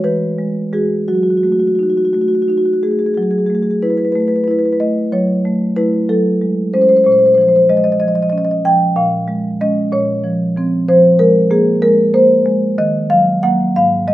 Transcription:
0.04 E3 B4
0.38 G#3
0.73 G#3 F#4 G#4
1.08 F#3 F#4
1.15 F#4
1.23 F#4
1.30 F#4
1.37 F#4
1.43 A3 F#4
1.52 F#4
1.60 F#4
1.67 F#4
1.75 D#4 F#4
1.83 F#4
1.90 F#4
1.97 F#4
2.05 F#4
2.13 A3 F#4
2.21 F#4
2.28 F#4
2.35 F#4
2.42 F#4
2.48 D#4 F#4
2.58 F#4
2.65 F#4
2.73 F#4
2.83 A3 G#4
2.91 G#4
2.99 G#4
3.06 G#4
3.14 F#3 G#4
3.22 G#4
3.31 G#4
3.38 G#4
3.46 A3 G#4
3.55 G#4
3.62 G#4
3.70 G#4
3.82 E4 B4
3.90 B4
3.97 B4
4.05 B4
4.12 A3 B4
4.20 B4
4.28 B4
4.36 B4
4.44 E4 B4
4.51 B4
4.59 B4
4.65 B4
4.73 B4
4.80 A3 D#5
5.12 F#3 C#5
5.45 A3
5.76 A3 E4 B4
6.09 F#3 A4
6.41 G#3
6.74 G#3 C#4 C5
6.81 C5
6.89 C5
6.97 C5
7.04 A#2 C5
7.12 C5
7.19 C5
7.26 C5
7.34 F3 C5
7.41 C5
7.48 C5
7.56 C5
7.69 G#3 D#5
7.77 D#5
7.84 D#5
7.92 D#5
8.00 F3 D#5
8.08 D#5
8.15 D#5
8.22 D#5
8.29 C#4 D#5
8.38 D#5
8.45 D#5
8.51 D#5
8.65 F3 G5
8.96 A#2 F5
9.28 G#3
9.61 G#3 C#4 D#5
9.92 A#2 C#5
10.24 F3
10.56 F3 C4
10.88 F3 C5
11.19 G#3 A#4
11.51 A#3 G#4
11.82 G#3 A#4
12.14 A#3 C5
12.46 G#3
12.78 D#3 D#5
13.10 F#3 F5
13.43 F#3 A#3 F#5
13.76 G#2 F5
14.08 G#3 D#5

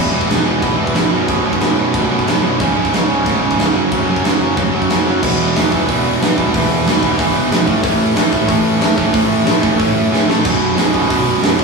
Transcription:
Already playing: E1 E2 B2 E3
0.12 E1 E2 B2 E3
0.21 kick
0.28 E1 E2 B2 E3, snare, crash
0.45 E1 E2 B2 E3
0.62 E1 E2 B2 E3, kick, crash
0.78 E1 E2 B2 E3
0.87 kick
0.94 C#1 E2 B2 E3, snare, crash
1.11 B0 B1 F#2 B2
1.28 B0 B1 F#2 B2, kick, crash
1.45 B0 B1 F#2 B2
1.53 kick
1.61 B0 B1 F#2 B2, snare, crash
1.76 B0 B1 F#2 B2
1.94 B0 B1 F#2 B2, kick, crash
2.10 B0 B1 F#2 B2
2.19 kick
2.26 B0 B1 F#2 B2, snare, crash
2.42 B0 B1 F#2 B2
2.59 C#1 C#2 G#2 C#3, kick, crash
2.76 C#1 C#2 G#2 C#3
2.85 kick
2.92 C#1 C#2 G#2 C#3, snare, crash
3.09 C#1 C#2 G#2 C#3
3.26 C#1 C#2 G#2 C#3, kick, crash
3.41 C#1 C#2 G#2 C#3
3.51 kick
3.58 C#1 C#2 G#2 C#3, snare, crash
3.74 F#1 F#2 C#3 F#3
3.91 F#1 F#2 C#3 F#3, kick, crash
4.07 F#1 F#2 C#3 F#3
4.16 kick
4.24 F#1 F#2 C#3 F#3, snare, crash
4.40 F#1 F#2 C#3 F#3
4.57 F#1 F#2 C#3 F#3, kick, crash
4.73 F#1 F#2 C#3 F#3
4.82 kick
4.89 F#1 F#2 C#3 F#3, snare, crash
5.06 F#1 F#2 C#3 F#3
5.22 E1 E2 B2 E3, kick, crash
5.39 E1
5.55 E1 E2 B2 E3, snare, open hi-hat
5.72 E1 E2 B2 E3, kick
5.88 E1 E2 B2 E3, kick, open hi-hat
6.21 B1 E2 B2 E3, snare, open hi-hat
6.37 E1 E2 B2 E3, kick
6.53 E1 E2 B2 E3, kick, open hi-hat
6.70 E1
6.85 E1 E2 B2 E3, snare, open hi-hat
7.02 E1 E2 B2 E3, kick
7.18 E2 B2 E3, kick, open hi-hat
7.35 C#2
7.50 A#1 E2 B2 E3, snare, open hi-hat
7.66 A1 A2 E3 A3, kick
7.82 A1 A2 E3 A3, kick, open hi-hat
8.01 A1
8.16 A1 A2 E3 A3, snare, open hi-hat
8.31 A1 A2 E3 A3, kick
8.48 A1 A2 E3 A3, kick, open hi-hat
8.80 E2 A2 E3 A3, snare, open hi-hat
8.96 A1 A2 E3 A3, kick
9.12 A1 A2 E3 A3, kick, open hi-hat
9.31 A1
9.46 A1 A2 E3 A3, snare, open hi-hat
9.62 A1 A2 E3 A3, kick
9.78 A2 E3 A3, kick, open hi-hat
9.97 F#2
10.11 A1 A2 E3 A3, snare
10.27 A1 A2 E3 A3, snare
10.44 B0 B1 F#2 B2, kick, crash
10.61 B0
10.76 B0 B1 F#2 B2, snare, open hi-hat
10.92 B0 B1 F#2 B2, kick
11.09 B0 B1 F#2 B2, kick, open hi-hat
11.42 F#1 B1 F#2 B2, snare, open hi-hat
11.58 B0 B1 F#2 B2, kick

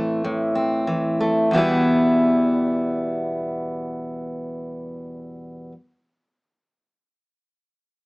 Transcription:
Already playing: A2 E3 A3 C4
0.24 A2
0.55 C4
0.87 E3
1.21 A3
1.51 E2 B2 E3
1.56 G3 B3 E4

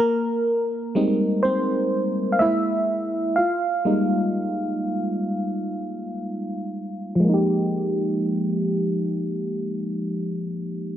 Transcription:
Already playing: A#4
0.00 A#3
0.95 G3 G#3 C4 D#4
1.43 C4 C5
2.32 F5
2.39 G#3 A#3 E4 E5
3.36 F4 F5
3.85 G3 G#3 A#3 D#4
7.15 F3
7.20 G#3
7.25 A#3
7.29 D#4
7.34 G4

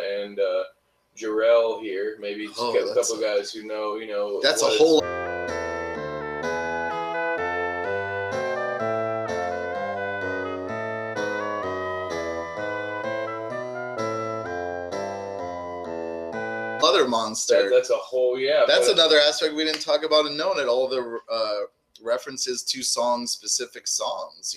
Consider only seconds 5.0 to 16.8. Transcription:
5.00 F2 G4
5.26 B4
5.47 E2 C4 E4 A4 E5
5.95 D2 C5
6.21 A4
6.42 E2 B3 E4 G#4 B4 G#5
6.90 E3 G#4
7.14 B4
7.37 F2 A4 A5
7.84 G2 B4
8.32 B2 A3 C4 A4 C5 G5
8.56 D5
8.79 A2 E5
9.26 F2 A3 C4 A4 F5
9.51 B4
9.73 G2 C5
9.96 B4
10.22 F#2 D#5
10.45 G#4
10.67 A2 A4
11.15 G#2 B3 D#4 F#4 B4 B5
11.41 C#5
11.62 F#2 D#5
12.09 E2 B3 E4 G#4 D5
12.55 G#2 B4
13.03 A2 C5
13.27 E5
13.49 B2 D5
13.75 F5
13.96 A2 C4 E4 A4 E5
14.43 F2 G5
14.91 G2 C4 E4 A4 A5
15.39 F2 B5
15.85 E2 A5
16.32 A2 B4 G5

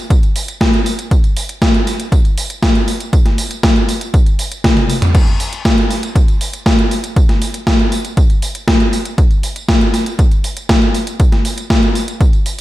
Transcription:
0.10 kick, closed hi-hat, tambourine
0.23 closed hi-hat, tambourine
0.36 open hi-hat, tambourine
0.48 closed hi-hat, tambourine
0.61 kick, snare, closed hi-hat, tambourine
0.74 closed hi-hat, tambourine
0.86 open hi-hat, tambourine
0.99 closed hi-hat, tambourine
1.11 kick, closed hi-hat, tambourine
1.24 closed hi-hat, tambourine
1.37 open hi-hat, tambourine
1.49 closed hi-hat, tambourine
1.62 kick, snare, closed hi-hat, tambourine
1.74 closed hi-hat, tambourine
1.87 snare, open hi-hat, tambourine
2.00 closed hi-hat, tambourine
2.12 kick, closed hi-hat, tambourine
2.25 closed hi-hat, tambourine
2.38 open hi-hat, tambourine
2.50 closed hi-hat, tambourine
2.63 kick, snare, closed hi-hat, tambourine
2.75 closed hi-hat, tambourine
2.88 open hi-hat, tambourine
3.00 closed hi-hat, tambourine
3.13 kick, closed hi-hat, tambourine
3.26 snare, closed hi-hat, tambourine
3.38 open hi-hat, tambourine
3.51 closed hi-hat, tambourine
3.63 kick, snare, closed hi-hat, tambourine
3.76 closed hi-hat, tambourine
3.89 open hi-hat, tambourine
4.01 closed hi-hat, tambourine
4.14 kick, closed hi-hat, tambourine
4.26 closed hi-hat, tambourine
4.39 open hi-hat, tambourine
4.52 closed hi-hat, tambourine
4.64 kick, snare, closed hi-hat, high tom, tambourine
4.77 closed hi-hat, high tom, tambourine
4.89 open hi-hat, tambourine
5.02 closed hi-hat, mid tom, tambourine
5.15 kick, closed hi-hat, crash, tambourine
5.27 closed hi-hat, tambourine
5.40 open hi-hat, tambourine
5.53 closed hi-hat, tambourine
5.65 kick, snare, closed hi-hat, tambourine
5.78 closed hi-hat, tambourine
5.91 snare, open hi-hat, tambourine
6.03 closed hi-hat, tambourine
6.16 kick, closed hi-hat, tambourine
6.28 closed hi-hat, tambourine
6.41 open hi-hat, tambourine
6.53 closed hi-hat, tambourine
6.66 kick, snare, closed hi-hat, tambourine
6.79 closed hi-hat, tambourine
6.91 open hi-hat, tambourine
7.04 closed hi-hat, tambourine
7.16 kick, closed hi-hat, tambourine
7.29 snare, closed hi-hat, tambourine
7.42 open hi-hat, tambourine
7.54 closed hi-hat, tambourine
7.67 kick, snare, closed hi-hat, tambourine
7.79 closed hi-hat, tambourine
7.92 open hi-hat, tambourine
8.05 closed hi-hat, tambourine
8.17 kick, closed hi-hat, tambourine
8.30 closed hi-hat, tambourine
8.42 open hi-hat, tambourine
8.55 closed hi-hat, tambourine
8.68 kick, snare, closed hi-hat, tambourine
8.80 closed hi-hat, tambourine
8.93 open hi-hat, tambourine
9.05 closed hi-hat, tambourine
9.18 kick, closed hi-hat, tambourine
9.31 closed hi-hat, tambourine
9.43 open hi-hat, tambourine
9.56 closed hi-hat, tambourine
9.68 kick, snare, closed hi-hat, tambourine
9.81 closed hi-hat, tambourine
9.94 snare, open hi-hat, tambourine
10.06 closed hi-hat, tambourine
10.19 kick, closed hi-hat, tambourine
10.31 closed hi-hat, tambourine
10.44 open hi-hat, tambourine
10.57 closed hi-hat, tambourine
10.69 kick, snare, closed hi-hat, tambourine
10.82 closed hi-hat, tambourine
10.94 open hi-hat, tambourine
11.07 closed hi-hat, tambourine
11.20 kick, closed hi-hat, tambourine
11.32 snare, closed hi-hat, tambourine
11.45 open hi-hat, tambourine
11.58 closed hi-hat, tambourine
11.70 kick, snare, closed hi-hat, tambourine
11.83 closed hi-hat, tambourine
11.95 open hi-hat, tambourine
12.08 closed hi-hat, tambourine
12.21 kick, closed hi-hat, tambourine
12.33 closed hi-hat, tambourine
12.46 open hi-hat, tambourine

